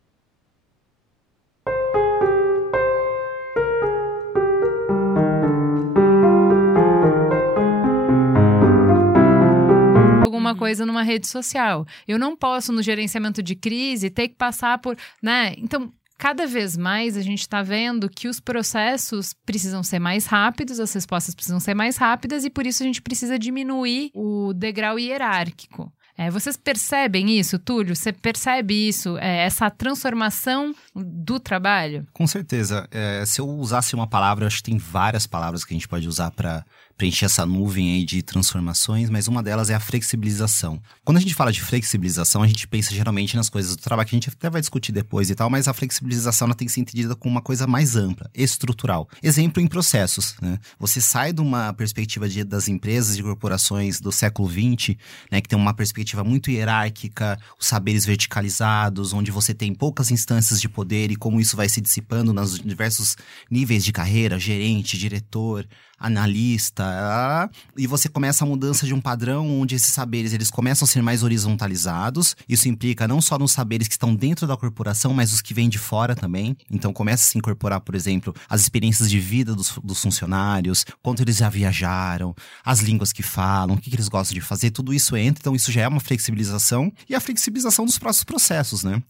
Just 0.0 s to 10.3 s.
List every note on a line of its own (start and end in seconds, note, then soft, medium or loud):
1.67 1.93 C5 medium
1.94 2.20 G#4 medium
2.21 2.54 G4 medium
2.73 3.52 C5 medium
3.56 3.82 A#4 medium
3.82 4.15 G#4 medium
4.35 4.62 G4 medium
4.62 5.40 A#4 medium
4.89 5.15 G3 medium
5.16 5.42 D#3 medium
5.42 5.75 D3 medium
5.42 5.76 A4 medium
5.96 6.73 G3 medium
5.96 6.22 G4 medium
6.23 6.48 F4 medium
6.50 6.75 G4 medium
6.75 7.01 F3 medium
6.75 7.01 G#4 medium
7.02 7.35 D#3 medium
7.02 7.28 A#4 medium
7.31 7.56 C5 medium
7.56 7.82 G#3 medium
7.56 8.58 G#4 medium
7.84 8.60 C4 medium
8.08 8.34 C3 medium
8.35 8.61 G#2 medium
8.61 8.94 G2 medium
8.61 8.94 B3 medium
8.61 8.87 G4 medium
8.89 9.14 F4 medium
9.15 9.92 C3 medium
9.15 9.40 G3 medium
9.15 9.48 E4 medium
9.41 9.67 F3 medium
9.69 9.94 G3 medium
9.69 10.02 G4 medium
9.95 10.20 A#2 medium
9.95 10.20 G#3 medium
10.21 10.25 G#2 medium
10.21 10.25 A#3 medium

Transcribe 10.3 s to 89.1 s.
alguma uhum. coisa numa rede social. Eu não posso, no gerenciamento de crise, ter que passar por, né? Então, cada vez mais a gente está vendo que os processos precisam ser mais rápidos, as respostas precisam ser mais rápidas e por isso a gente precisa diminuir o degrau hierárquico. É, vocês percebem isso, Túlio? Você percebe isso, é, essa transformação do trabalho? Com certeza. É, se eu usasse uma palavra, acho que tem várias palavras que a gente pode usar para preencher essa nuvem aí de transformações, mas uma delas é a flexibilização. Quando a gente fala de flexibilização, a gente pensa geralmente nas coisas do trabalho que a gente até vai discutir depois e tal, mas a flexibilização ela tem que ser entendida como uma coisa mais ampla, estrutural. Exemplo em processos, né? Você sai de uma perspectiva de, das empresas e corporações do século XX, né, que tem uma perspectiva muito hierárquica, os saberes verticalizados, onde você tem poucas instâncias de poder e como isso vai se dissipando nos diversos níveis de carreira, gerente, diretor, analista, e você começa a mudança de um padrão onde esses saberes eles começam a ser mais horizontalizados. Isso implica não só nos saberes que estão dentro da corporação, mas os que vêm de fora também. Então começa a se incorporar, por exemplo, as experiências de vida dos, dos funcionários, quanto eles já viajaram, as línguas que falam, o que, que eles gostam de fazer, tudo isso entra. Então isso já é uma flexibilização e a flexibilização dos próximos processos, né?